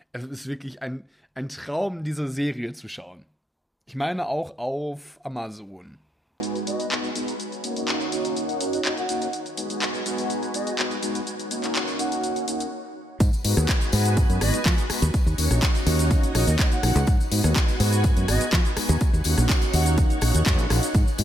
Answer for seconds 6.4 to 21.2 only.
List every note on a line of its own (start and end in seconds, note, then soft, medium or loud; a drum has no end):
6.40 6.64 G#3 medium
6.40 6.64 B3 medium
6.40 6.64 D#4 medium
6.40 6.64 F#4 loud
6.40 7.38 F#4 medium
6.40 7.38 B4 medium
6.40 7.38 G#5 medium
6.40 closed hi-hat soft
6.40 shaker soft
6.55 closed hi-hat soft
6.55 shaker soft
6.67 6.85 G#3 medium
6.67 6.85 B3 medium
6.67 6.85 D#4 medium
6.67 6.85 F#4 loud
6.67 6.87 D#5 medium
6.67 closed hi-hat medium
6.67 shaker medium
6.80 closed hi-hat soft
6.80 shaker soft
6.91 7.09 G#3 medium
6.91 7.09 B3 medium
6.91 7.09 D#4 medium
6.91 7.09 F#4 medium
6.91 clap loud
6.91 closed hi-hat soft
6.91 shaker soft
7.04 closed hi-hat soft
7.04 shaker soft
7.15 7.33 G#3 medium
7.15 7.33 B3 medium
7.15 7.33 D#4 medium
7.15 7.34 F#4 medium
7.15 closed hi-hat medium
7.15 shaker medium
7.28 closed hi-hat soft
7.28 shaker soft
7.40 9.31 D#4 medium
7.40 9.31 C#5 medium
7.40 9.31 F#5 medium
7.40 closed hi-hat soft
7.40 shaker soft
7.52 closed hi-hat soft
7.52 shaker soft
7.63 7.74 A#3 medium
7.63 7.74 C#4 medium
7.63 7.75 D#4 medium
7.63 7.75 F#4 medium
7.63 closed hi-hat medium
7.63 shaker medium
7.76 8.09 A#3 medium
7.76 8.09 C#4 medium
7.76 8.10 D#4 medium
7.76 8.10 F#4 medium
7.76 closed hi-hat soft
7.76 shaker soft
7.88 clap loud
7.88 closed hi-hat soft
7.88 shaker soft
8.01 closed hi-hat soft
8.01 shaker soft
8.12 8.58 A#3 medium
8.12 8.58 C#4 medium
8.12 8.58 D#4 medium
8.12 8.58 F#4 medium
8.12 closed hi-hat medium
8.12 shaker medium
8.25 closed hi-hat soft
8.25 shaker soft
8.36 closed hi-hat soft
8.36 shaker soft
8.49 closed hi-hat soft
8.49 shaker soft
8.60 8.78 A#3 medium
8.60 8.79 C#4 medium
8.60 8.79 D#4 medium
8.60 8.79 F#4 loud
8.60 closed hi-hat medium
8.60 shaker medium
8.73 8.81 D#5 medium
8.73 closed hi-hat soft
8.73 shaker soft
8.85 9.03 A#3 medium
8.85 9.03 C#4 medium
8.85 9.03 D#4 medium
8.85 9.03 F#4 medium
8.85 8.93 D#5 medium
8.85 clap loud
8.85 closed hi-hat soft
8.85 shaker soft
8.97 9.38 F#5 medium
8.97 closed hi-hat soft
8.97 shaker soft
9.09 9.27 A#3 medium
9.09 9.27 C#4 medium
9.09 9.27 D#4 medium
9.09 9.27 F#4 medium
9.09 closed hi-hat medium
9.09 shaker medium
9.22 closed hi-hat soft
9.22 shaker soft
9.33 11.25 F#4 medium
9.33 11.25 B4 medium
9.33 11.25 G#5 medium
9.33 closed hi-hat soft
9.33 shaker soft
9.46 closed hi-hat soft
9.46 shaker soft
9.57 9.68 G#3 medium
9.57 9.68 B3 medium
9.57 9.68 D#4 medium
9.57 9.68 F#4 medium
9.57 closed hi-hat medium
9.57 shaker medium
9.70 10.03 G#3 medium
9.70 10.03 B3 medium
9.70 10.03 D#4 medium
9.70 10.03 F#4 medium
9.70 closed hi-hat soft
9.70 shaker soft
9.82 clap loud
9.82 closed hi-hat soft
9.82 shaker soft
9.94 closed hi-hat soft
9.94 shaker soft
10.05 10.51 G#3 medium
10.05 10.51 B3 medium
10.05 10.51 D#4 medium
10.05 10.52 F#4 loud
10.05 closed hi-hat medium
10.05 shaker medium
10.18 closed hi-hat soft
10.18 shaker soft
10.30 closed hi-hat soft
10.30 shaker soft
10.43 closed hi-hat soft
10.43 shaker soft
10.54 10.72 G#3 medium
10.54 10.72 B3 medium
10.54 10.72 D#4 medium
10.54 10.72 F#4 loud
10.54 10.74 D#5 medium
10.54 closed hi-hat medium
10.54 shaker medium
10.67 closed hi-hat soft
10.67 shaker soft
10.78 10.96 G#3 medium
10.78 10.96 B3 medium
10.78 10.96 D#4 medium
10.78 10.97 F#4 loud
10.78 clap loud
10.78 closed hi-hat soft
10.78 shaker soft
10.91 closed hi-hat soft
10.91 shaker soft
11.02 11.20 G#3 medium
11.02 11.20 B3 medium
11.02 11.21 D#4 medium
11.02 11.21 F#4 medium
11.02 closed hi-hat medium
11.02 shaker medium
11.15 closed hi-hat medium
11.15 shaker soft
11.27 12.71 D#4 medium
11.27 12.71 C#5 medium
11.27 12.71 F#5 medium
11.27 closed hi-hat medium
11.27 shaker soft
11.39 closed hi-hat soft
11.39 shaker soft
11.51 11.61 A#3 medium
11.51 11.62 C#4 medium
11.51 11.62 D#4 medium
11.51 11.62 F#4 medium
11.51 closed hi-hat medium
11.51 shaker medium
11.63 11.96 A#3 medium
11.63 11.96 C#4 medium
11.63 11.97 D#4 medium
11.63 11.97 F#4 medium
11.63 clap soft
11.63 closed hi-hat medium
11.63 shaker soft
11.75 clap loud
11.75 closed hi-hat medium
11.75 shaker soft
11.88 closed hi-hat soft
11.88 shaker soft
11.99 12.45 A#3 medium
11.99 12.45 C#4 medium
11.99 12.45 D#4 medium
11.99 12.45 F#4 medium
11.99 12.48 F#5 medium
11.99 closed hi-hat medium
11.99 shaker medium
12.12 closed hi-hat soft
12.12 shaker soft
12.24 closed hi-hat soft
12.24 shaker soft
12.36 closed hi-hat soft
12.36 shaker soft
12.47 12.65 A#3 medium
12.47 12.66 C#4 medium
12.47 12.66 D#4 medium
12.47 12.66 F#4 loud
12.47 closed hi-hat medium
12.47 shaker medium
12.60 closed hi-hat medium
12.60 shaker soft
13.20 13.29 G#2 loud
13.20 15.12 F#4 medium
13.20 15.12 B4 medium
13.20 15.12 G#5 medium
13.20 kick loud
13.20 closed hi-hat medium
13.20 tambourine medium
13.20 shaker medium
13.33 tambourine soft
13.33 shaker soft
13.44 13.53 G#2 medium
13.44 13.55 G#3 medium
13.44 13.55 B3 medium
13.44 13.55 D#4 medium
13.44 13.55 F#4 medium
13.44 open hi-hat loud
13.44 tambourine medium
13.56 13.65 D#2 loud
13.56 13.90 G#3 medium
13.56 13.90 B3 medium
13.56 13.90 D#4 medium
13.56 13.90 F#4 medium
13.56 cross-stick medium
13.56 closed hi-hat medium
13.56 tambourine soft
13.56 shaker medium
13.68 kick loud
13.68 clap loud
13.68 closed hi-hat medium
13.68 tambourine medium
13.68 shaker medium
13.81 closed hi-hat soft
13.81 tambourine soft
13.81 shaker soft
13.92 14.23 G#2 loud
13.92 14.38 G#3 medium
13.92 14.38 B3 medium
13.92 14.39 D#4 medium
13.92 14.39 F#4 loud
13.92 open hi-hat medium
13.92 tambourine medium
14.05 closed hi-hat medium
14.05 tambourine soft
14.05 shaker medium
14.17 kick loud
14.17 closed hi-hat medium
14.17 tambourine soft
14.17 shaker medium
14.30 14.37 F#2 loud
14.30 closed hi-hat soft
14.30 shaker soft
14.41 14.49 G#1 medium
14.41 14.59 G#3 medium
14.41 14.59 B3 medium
14.41 14.59 D#4 medium
14.41 14.59 F#4 loud
14.41 14.62 D#5 medium
14.41 cross-stick medium
14.41 open hi-hat loud
14.41 tambourine medium
14.54 muted fingered electric bass stroke soft
14.54 closed hi-hat medium
14.54 tambourine soft
14.54 shaker medium
14.65 14.74 F3 loud
14.65 14.83 G#3 medium
14.65 14.83 B3 medium
14.65 14.83 D#4 medium
14.65 14.84 F#4 loud
14.65 kick loud
14.65 clap loud
14.65 closed hi-hat medium
14.65 tambourine medium
14.65 shaker medium
14.78 closed hi-hat soft
14.78 shaker soft
14.89 15.07 G#3 medium
14.89 15.08 B3 medium
14.89 15.08 D#4 medium
14.89 15.08 F#4 loud
14.89 muted fingered electric bass stroke soft
14.89 cross-stick medium
14.89 open hi-hat medium
14.89 tambourine medium
15.02 15.10 D#2 loud
15.02 closed hi-hat medium
15.02 shaker medium
15.14 17.05 D#4 medium
15.14 17.05 C#5 medium
15.14 17.05 F#5 medium
15.14 kick loud
15.14 closed hi-hat medium
15.14 tambourine medium
15.14 shaker medium
15.26 15.34 D#2 loud
15.26 tambourine soft
15.26 shaker soft
15.38 15.46 D#2 medium
15.38 15.49 A#3 medium
15.38 15.49 C#4 medium
15.38 15.49 D#4 medium
15.38 15.49 F#4 medium
15.38 open hi-hat loud
15.38 tambourine loud
15.50 15.58 A#1 loud
15.50 15.83 A#3 medium
15.50 15.84 C#4 medium
15.50 15.84 D#4 medium
15.50 15.84 F#4 medium
15.50 cross-stick medium
15.50 closed hi-hat medium
15.50 tambourine soft
15.50 shaker medium
15.62 kick loud
15.62 clap loud
15.62 closed hi-hat medium
15.62 tambourine medium
15.62 shaker medium
15.75 closed hi-hat soft
15.75 tambourine soft
15.75 shaker soft
15.86 16.16 D#2 loud
15.86 16.32 A#3 medium
15.86 16.32 C#4 medium
15.86 16.32 D#4 medium
15.86 16.32 F#4 loud
15.86 open hi-hat loud
15.86 tambourine medium
15.99 closed hi-hat medium
15.99 tambourine soft
15.99 shaker medium
16.11 kick loud
16.11 closed hi-hat medium
16.11 tambourine medium
16.11 shaker medium
16.23 muted fingered electric bass stroke soft
16.23 closed hi-hat soft
16.23 shaker soft
16.35 16.43 A#1 medium
16.35 16.53 A#3 medium
16.35 16.53 C#4 medium
16.35 16.53 D#4 medium
16.35 16.53 F#4 loud
16.35 cross-stick medium
16.35 open hi-hat loud
16.35 tambourine loud
16.47 16.55 D#2 loud
16.47 16.55 D#5 medium
16.47 closed hi-hat medium
16.47 tambourine soft
16.47 shaker medium
16.59 16.77 A#3 medium
16.59 16.77 C#4 medium
16.59 16.77 D#4 medium
16.59 16.77 F#4 medium
16.59 16.67 D#5 medium
16.59 kick loud
16.59 clap loud
16.59 closed hi-hat medium
16.59 tambourine medium
16.59 shaker medium
16.71 17.12 F#5 medium
16.71 closed hi-hat soft
16.71 shaker soft
16.83 16.91 A#1 medium
16.83 17.01 A#3 medium
16.83 17.01 C#4 medium
16.83 17.01 D#4 medium
16.83 17.01 F#4 medium
16.83 cross-stick medium
16.83 open hi-hat medium
16.83 tambourine medium
16.95 17.03 C#2 loud
16.95 closed hi-hat medium
16.95 tambourine soft
16.95 shaker medium
17.07 17.16 G#2 loud
17.07 18.99 F#4 medium
17.07 18.99 B4 medium
17.07 18.99 G#5 medium
17.07 kick loud
17.07 closed hi-hat medium
17.07 tambourine medium
17.07 shaker medium
17.20 tambourine soft
17.20 shaker soft
17.31 17.40 G#2 medium
17.31 17.42 G#3 medium
17.31 17.42 B3 medium
17.31 17.42 D#4 medium
17.31 17.43 F#4 medium
17.31 open hi-hat loud
17.31 tambourine loud
17.44 17.52 D#2 loud
17.44 17.77 G#3 medium
17.44 17.77 B3 medium
17.44 17.77 D#4 medium
17.44 17.77 F#4 medium
17.44 cross-stick medium
17.44 closed hi-hat medium
17.44 tambourine soft
17.44 shaker medium
17.56 kick loud
17.56 clap loud
17.56 closed hi-hat medium
17.56 tambourine medium
17.56 shaker medium
17.68 closed hi-hat soft
17.68 tambourine soft
17.68 shaker soft
17.80 18.10 G#2 loud
17.80 18.25 G#3 loud
17.80 18.26 B3 medium
17.80 18.26 D#4 medium
17.80 18.26 F#4 loud
17.80 open hi-hat loud
17.80 tambourine medium
17.93 closed hi-hat medium
17.93 tambourine soft
17.93 shaker medium
18.04 kick loud
18.04 closed hi-hat medium
18.04 tambourine medium
18.04 shaker soft
18.17 18.24 F#2 loud
18.17 closed hi-hat soft
18.17 shaker soft
18.28 18.36 G#1 medium
18.28 18.46 G#3 medium
18.28 18.46 B3 medium
18.28 18.46 D#4 medium
18.28 18.46 F#4 loud
18.28 18.49 D#5 medium
18.28 cross-stick medium
18.28 open hi-hat loud
18.28 tambourine loud
18.41 closed hi-hat medium
18.41 tambourine soft
18.41 shaker medium
18.52 18.61 F3 loud
18.52 18.70 G#3 medium
18.52 18.71 B3 medium
18.52 18.71 D#4 medium
18.52 18.71 F#4 loud
18.52 kick loud
18.52 clap loud
18.52 closed hi-hat medium
18.52 tambourine soft
18.52 shaker medium
18.65 closed hi-hat soft
18.65 shaker soft
18.76 18.94 G#3 medium
18.76 18.95 B3 medium
18.76 18.95 D#4 medium
18.76 18.95 F#4 medium
18.76 muted fingered electric bass stroke soft
18.76 cross-stick medium
18.76 open hi-hat loud
18.76 tambourine medium
18.89 18.97 D#2 loud
18.89 closed hi-hat medium
18.89 tambourine soft
18.89 shaker medium
19.01 20.93 D#4 medium
19.01 20.93 C#5 medium
19.01 20.93 F#5 medium
19.01 kick loud
19.01 closed hi-hat medium
19.01 tambourine medium
19.01 shaker medium
19.13 19.21 D#2 loud
19.13 tambourine soft
19.13 shaker soft
19.24 19.33 D#2 medium
19.24 19.36 A#3 medium
19.24 19.36 C#4 medium
19.24 19.36 D#4 medium
19.24 19.36 F#4 medium
19.24 open hi-hat loud
19.24 tambourine loud
19.37 19.45 A#1 loud
19.37 19.71 A#3 medium
19.37 19.71 C#4 medium
19.37 19.71 D#4 medium
19.37 19.71 F#4 medium
19.37 cross-stick medium
19.37 closed hi-hat medium
19.37 tambourine soft
19.37 shaker medium
19.49 kick loud
19.49 clap loud
19.49 closed hi-hat medium
19.49 tambourine medium
19.49 shaker medium
19.61 closed hi-hat soft
19.61 tambourine soft
19.61 shaker soft
19.73 20.03 D#2 loud
19.73 20.19 A#3 loud
19.73 20.19 C#4 medium
19.73 20.19 D#4 medium
19.73 20.19 F#4 loud
19.73 20.22 F#5 medium
19.73 open hi-hat loud
19.73 tambourine loud
19.86 closed hi-hat medium
19.86 tambourine soft
19.86 shaker medium
19.98 kick loud
19.98 closed hi-hat medium
19.98 tambourine medium
19.98 shaker medium
20.10 closed hi-hat soft
20.10 shaker soft
20.21 20.30 A#1 medium
20.21 20.40 A#3 loud
20.21 20.40 C#4 medium
20.21 20.40 D#4 medium
20.21 20.40 F#4 loud
20.21 cross-stick medium
20.21 open hi-hat loud
20.21 tambourine medium
20.33 20.42 D#2 medium
20.33 closed hi-hat soft
20.33 tambourine soft
20.33 shaker medium
20.46 20.59 F#2 medium
20.46 20.64 A#3 medium
20.46 20.64 C#4 medium
20.46 20.64 D#4 medium
20.46 20.64 F#4 loud
20.46 kick loud
20.46 clap loud
20.46 closed hi-hat medium
20.46 tambourine medium
20.46 shaker medium
20.59 20.66 A#1 medium
20.59 closed hi-hat soft
20.59 shaker soft
20.70 20.78 A#1 medium
20.70 20.88 A#3 medium
20.70 20.88 C#4 medium
20.70 20.88 D#4 medium
20.70 20.88 F#4 medium
20.70 cross-stick medium
20.70 open hi-hat medium
20.70 tambourine medium
20.83 closed hi-hat medium
20.83 tambourine soft
20.83 shaker medium
20.95 21.03 G#2 loud
20.95 21.24 F#4 medium
20.95 21.24 B4 medium
20.95 21.24 G#5 medium
20.95 kick loud
20.95 closed hi-hat medium
20.95 tambourine medium
20.95 shaker medium
21.08 tambourine soft
21.08 shaker soft
21.18 21.24 G#2 medium
21.18 21.24 G#3 medium
21.18 21.24 B3 medium
21.18 21.24 D#4 medium
21.18 21.24 F#4 medium
21.18 open hi-hat loud
21.18 tambourine medium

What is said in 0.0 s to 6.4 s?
es ist wirklich ein, ein Traum, diese Serie zu schauen. Ich meine auch auf Amazon.